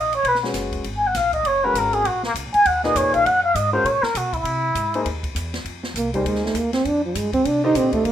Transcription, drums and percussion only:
0.13 ride soft
0.25 ride medium
0.35 snare soft
0.44 snare soft
0.54 snare soft
0.54 hi-hat pedal medium
0.54 ride medium
0.72 kick medium
0.72 ride soft
0.84 ride medium
1.14 snare soft
1.14 hi-hat pedal medium
1.14 ride medium
1.33 kick medium
1.33 ride soft
1.45 ride medium
1.75 hi-hat pedal medium
1.75 ride medium
1.93 ride soft
2.05 ride medium
2.23 snare medium
2.35 hi-hat pedal medium
2.35 ride medium
2.54 ride soft
2.65 ride medium
2.83 snare soft
2.96 hi-hat pedal medium
2.96 ride medium
3.14 ride soft
3.26 ride medium
3.55 hi-hat pedal medium
3.55 ride medium
3.86 ride medium
4.03 snare medium
4.15 hi-hat pedal medium
4.15 ride medium
4.33 kick medium
4.33 ride soft
4.45 ride medium
4.75 hi-hat pedal medium
4.75 ride medium
4.94 ride soft
5.06 ride medium
5.23 kick medium
5.23 ride soft
5.36 hi-hat pedal medium
5.36 ride medium
5.54 snare medium
5.54 ride soft
5.65 ride medium
5.83 snare medium
5.96 hi-hat pedal medium
5.96 ride medium
6.14 kick soft
6.14 ride soft
6.26 ride medium
6.35 snare soft
6.46 snare soft
6.55 hi-hat pedal medium
6.55 ride medium
6.73 snare medium
6.73 ride soft
6.85 ride medium
7.15 hi-hat pedal medium
7.15 ride medium
7.33 kick medium
7.33 ride soft
7.45 ride medium
7.75 hi-hat pedal medium
7.75 ride medium
7.93 kick medium
7.93 ride soft
8.05 ride medium

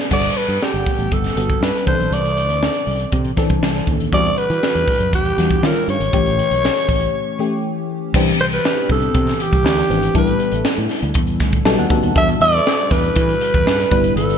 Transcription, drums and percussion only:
0.00 snare medium
0.11 kick loud
0.11 crash medium
0.24 closed hi-hat soft
0.37 closed hi-hat medium
0.49 closed hi-hat soft
0.63 snare loud
0.74 closed hi-hat soft
0.86 kick medium
0.86 open hi-hat medium
1.00 closed hi-hat soft
1.11 kick medium
1.11 closed hi-hat medium
1.24 snare soft
1.24 closed hi-hat medium
1.37 closed hi-hat medium
1.50 kick medium
1.50 closed hi-hat medium
1.63 snare loud
1.76 snare soft
1.76 closed hi-hat medium
1.87 kick loud
1.87 closed hi-hat medium
2.00 closed hi-hat medium
2.12 closed hi-hat medium
2.25 closed hi-hat medium
2.37 closed hi-hat medium
2.49 closed hi-hat medium
2.63 snare loud
2.74 closed hi-hat soft
2.86 open hi-hat medium
3.00 closed hi-hat medium
3.12 kick loud
3.12 closed hi-hat medium
3.25 closed hi-hat soft
3.37 kick loud
3.37 snare soft
3.37 closed hi-hat medium
3.50 kick medium
3.50 closed hi-hat medium
3.63 snare loud
3.75 snare soft
3.75 closed hi-hat soft
3.87 kick medium
3.87 closed hi-hat medium
4.00 closed hi-hat medium
4.13 kick loud
4.13 closed hi-hat medium
4.26 closed hi-hat medium
4.38 closed hi-hat medium
4.50 closed hi-hat soft
4.63 snare loud
4.75 closed hi-hat soft
4.88 kick medium
4.88 open hi-hat medium
5.01 closed hi-hat medium
5.13 kick loud
5.13 closed hi-hat medium
5.25 closed hi-hat medium
5.38 snare soft
5.38 closed hi-hat medium
5.50 kick medium
5.50 closed hi-hat medium
5.63 snare loud
5.76 closed hi-hat medium
5.89 closed hi-hat medium
6.00 closed hi-hat medium
6.13 kick loud
6.13 closed hi-hat medium
6.26 closed hi-hat medium
6.39 closed hi-hat medium
6.51 closed hi-hat medium
6.65 snare loud
6.76 closed hi-hat soft
6.89 kick medium
6.89 open hi-hat medium
7.01 closed hi-hat medium
8.14 kick loud
8.14 crash medium
8.27 closed hi-hat medium
8.40 closed hi-hat medium
8.52 closed hi-hat medium
8.65 snare loud
8.77 closed hi-hat medium
8.90 kick medium
8.90 open hi-hat medium
9.02 closed hi-hat medium
9.15 kick loud
9.15 closed hi-hat medium
9.27 snare soft
9.27 closed hi-hat medium
9.40 closed hi-hat medium
9.53 kick loud
9.53 closed hi-hat medium
9.66 snare loud
9.79 snare soft
9.79 closed hi-hat medium
9.91 closed hi-hat medium
10.03 closed hi-hat medium
10.15 kick loud
10.15 closed hi-hat medium
10.27 closed hi-hat medium
10.39 closed hi-hat medium
10.52 closed hi-hat soft
10.65 snare loud
10.77 closed hi-hat soft
10.89 snare soft
10.89 open hi-hat medium
11.02 closed hi-hat medium
11.14 kick loud
11.14 closed hi-hat medium
11.27 closed hi-hat medium
11.40 kick loud
11.40 snare soft
11.40 closed hi-hat medium
11.52 kick medium
11.52 closed hi-hat medium
11.65 snare loud
11.78 closed hi-hat medium
11.90 kick medium
11.90 closed hi-hat medium
12.03 closed hi-hat medium
12.15 kick loud
12.15 closed hi-hat medium
12.29 closed hi-hat medium
12.41 closed hi-hat medium
12.53 closed hi-hat medium
12.67 snare loud
12.79 closed hi-hat medium
12.91 kick loud
12.91 snare soft
12.91 open hi-hat medium
13.04 closed hi-hat medium
13.16 kick loud
13.16 closed hi-hat medium
13.29 closed hi-hat medium
13.41 closed hi-hat medium
13.54 kick medium
13.54 closed hi-hat medium
13.67 snare loud
13.80 snare soft
13.80 closed hi-hat medium
13.92 kick loud
13.92 closed hi-hat medium
14.04 closed hi-hat medium
14.17 closed hi-hat medium
14.30 closed hi-hat medium

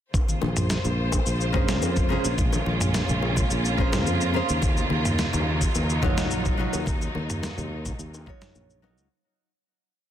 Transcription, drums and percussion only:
0.14 kick loud
0.14 high bongo medium
0.14 cabasa soft
0.29 high conga medium
0.29 cabasa soft
0.42 high bongo medium
0.42 high conga medium
0.57 mid tom medium
0.57 cabasa medium
0.70 snare medium
0.70 cabasa medium
0.85 high bongo soft
0.85 cabasa soft
1.12 kick medium
1.12 high bongo medium
1.12 cabasa medium
1.26 cabasa soft
1.41 cabasa soft
1.54 kick loud
1.54 mid tom medium
1.54 high bongo soft
1.69 snare medium
1.69 cabasa medium
1.82 high bongo medium
1.82 cabasa medium
1.96 kick medium
1.96 cabasa soft
2.10 low conga medium
2.24 high bongo soft
2.24 cabasa medium
2.38 kick loud
2.38 low conga medium
2.38 cabasa medium
2.52 high bongo medium
2.52 high conga medium
2.52 cabasa soft
2.66 high conga medium
2.81 mid tom medium
2.81 cabasa medium
2.94 snare medium
2.94 high bongo medium
2.94 cabasa medium
3.08 low conga medium
3.08 cabasa soft
3.22 high bongo medium
3.36 kick medium
3.36 low conga medium
3.36 cabasa medium
3.51 cabasa soft
3.64 high bongo soft
3.64 cabasa soft
3.78 kick loud
3.92 snare medium
3.92 mid tom medium
3.92 high bongo medium
3.92 cabasa medium
4.07 cabasa medium
4.21 cabasa soft
4.35 high bongo soft
4.49 cabasa medium
4.62 kick loud
4.62 high bongo medium
4.62 cabasa medium
4.77 high conga medium
4.77 cabasa soft
4.90 high conga medium
5.05 mid tom medium
5.05 high bongo soft
5.05 cabasa medium
5.19 snare medium
5.19 cabasa medium
5.33 high bongo medium
5.33 cabasa soft
5.61 kick medium
5.61 cabasa medium
5.75 high bongo soft
5.75 cabasa soft
5.90 cabasa soft
6.03 kick loud
6.03 mid tom medium
6.03 high bongo medium
6.18 snare medium
6.18 cabasa medium
6.31 cabasa medium
6.45 kick loud
6.45 high bongo soft
6.45 cabasa soft
6.60 low conga medium
6.73 high bongo medium
6.73 cabasa medium
6.86 kick loud
6.86 low conga medium
6.86 cabasa medium
7.01 high conga medium
7.01 cabasa soft
7.15 high bongo soft
7.15 high conga medium
7.30 mid tom medium
7.30 cabasa medium
7.43 snare medium
7.43 high bongo medium
7.43 cabasa medium
7.58 low conga medium
7.58 cabasa soft
7.86 kick medium
7.86 high bongo soft
7.86 low conga medium
7.86 cabasa medium
7.99 cabasa medium
8.14 high bongo medium
8.14 cabasa soft
8.27 kick loud
8.42 snare medium
8.42 mid tom medium
8.42 cabasa medium
8.55 high bongo soft
8.55 cabasa medium
8.70 cabasa soft
8.84 high bongo medium
8.98 cabasa medium

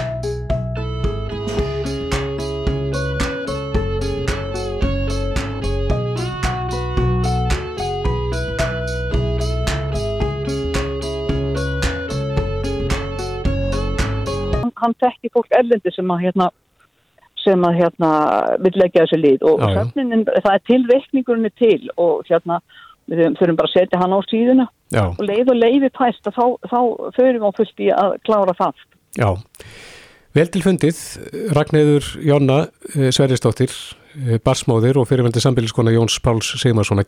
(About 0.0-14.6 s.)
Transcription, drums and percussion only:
0.23 tambourine medium
0.50 kick loud
1.04 kick loud
1.47 snare loud
1.59 kick loud
1.59 crash medium
1.86 tambourine medium
2.13 kick loud
2.13 clap loud
2.40 tambourine medium
2.67 kick loud
2.94 tambourine medium
3.20 kick loud
3.20 clap loud
3.47 tambourine medium
3.74 kick loud
4.01 tambourine medium
4.28 kick loud
4.28 clap loud
4.55 tambourine medium
4.82 kick loud
5.10 tambourine medium
5.36 kick loud
5.36 clap loud
5.64 tambourine medium
5.90 kick loud
6.17 tambourine medium
6.44 kick loud
6.44 clap loud
6.71 tambourine medium
6.97 kick loud
7.24 tambourine medium
7.51 kick loud
7.51 clap loud
7.78 tambourine medium
8.05 kick loud
8.33 tambourine medium
8.60 kick loud
8.60 clap loud
8.87 tambourine medium
9.14 kick loud
9.41 tambourine medium
9.68 kick loud
9.68 clap loud
9.95 tambourine medium
10.22 kick loud
10.49 tambourine medium
10.75 kick loud
10.75 clap loud
11.02 tambourine medium
11.29 kick loud
11.57 tambourine medium
11.83 kick loud
11.83 clap loud
12.10 tambourine medium
12.37 kick loud
12.64 tambourine medium
12.91 kick loud
12.91 clap loud
13.19 tambourine medium
13.45 kick loud
13.72 tambourine medium
13.99 kick loud
13.99 clap loud
14.26 tambourine medium
14.53 kick loud

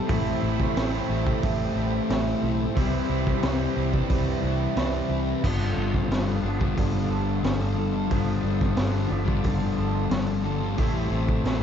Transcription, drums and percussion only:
0.09 kick loud
0.09 open hi-hat medium
0.60 kick medium
0.60 snare soft
0.77 snare loud
0.77 open hi-hat medium
1.27 kick medium
1.43 kick loud
1.43 open hi-hat medium
2.10 snare loud
2.10 open hi-hat medium
2.77 kick loud
2.77 open hi-hat medium
3.27 kick medium
3.27 snare soft
3.43 snare loud
3.43 open hi-hat medium
3.94 kick medium
4.10 kick loud
4.10 open hi-hat medium
4.77 snare loud
4.77 open hi-hat medium
5.44 kick loud
5.44 crash loud
5.94 kick medium
5.94 snare soft
6.11 snare loud
6.11 open hi-hat medium
6.61 kick medium
6.78 kick loud
6.78 open hi-hat medium
7.44 snare loud
7.44 open hi-hat medium
8.11 kick loud
8.11 open hi-hat medium
8.61 kick medium
8.61 snare soft
8.77 snare loud
8.77 open hi-hat medium
9.28 kick medium
9.44 kick loud
9.44 open hi-hat medium
10.11 snare loud
10.11 open hi-hat medium
10.78 kick loud
10.78 open hi-hat medium
11.29 kick medium
11.45 snare loud
11.45 open hi-hat medium

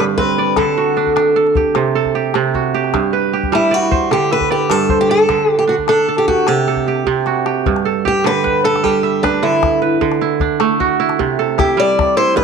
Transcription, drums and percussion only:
0.18 calabash thump medium
0.18 calabash click soft
0.47 calabash click soft
0.56 calabash thump medium
0.56 calabash click medium
0.96 calabash click soft
1.07 calabash thump soft
1.17 calabash click medium
1.47 calabash click soft
1.55 calabash thump medium
1.75 calabash click medium
2.05 calabash thump soft
2.05 calabash click soft
2.34 calabash click medium
2.54 calabash thump medium
2.54 calabash click soft
2.84 calabash click soft
2.94 calabash thump medium
2.94 calabash click medium
3.34 calabash click soft
3.43 calabash thump soft
3.53 calabash click medium
3.83 calabash click soft
3.92 calabash thump medium
4.12 calabash click medium
4.41 calabash thump soft
4.41 calabash click soft
4.70 calabash click medium
4.89 calabash thump medium
4.89 calabash click soft
5.19 calabash click soft
5.29 calabash thump medium
5.29 calabash click medium
5.39 calabash click soft
5.58 calabash click soft
5.78 calabash thump medium
5.78 calabash click soft
5.88 calabash click medium
6.28 calabash thump medium
6.28 calabash click soft
6.47 calabash click medium
6.67 calabash click soft
6.76 calabash thump soft
6.86 calabash click soft
6.96 calabash click soft
7.06 calabash thump soft
7.26 calabash click soft
7.46 calabash click medium
7.66 calabash thump medium
7.66 calabash click soft
7.76 calabash click soft
7.87 calabash click soft
8.06 calabash thump medium
8.26 calabash click medium
8.46 calabash thump medium
8.76 calabash click medium
8.85 calabash thump medium
9.24 calabash thump medium
9.24 calabash click medium
9.34 calabash click soft
9.52 calabash click soft
9.63 calabash thump medium
9.63 calabash click medium
10.01 calabash thump medium
10.01 calabash click soft
10.12 calabash click soft
10.21 calabash click soft
10.40 calabash thump medium
10.60 calabash click medium
10.80 calabash thump medium
11.09 calabash click medium
11.20 calabash thump medium
11.59 calabash thump medium
11.59 calabash click medium
11.69 calabash click soft
11.89 calabash click soft
11.99 calabash thump medium
11.99 calabash click medium
12.38 calabash thump medium
12.38 calabash click soft

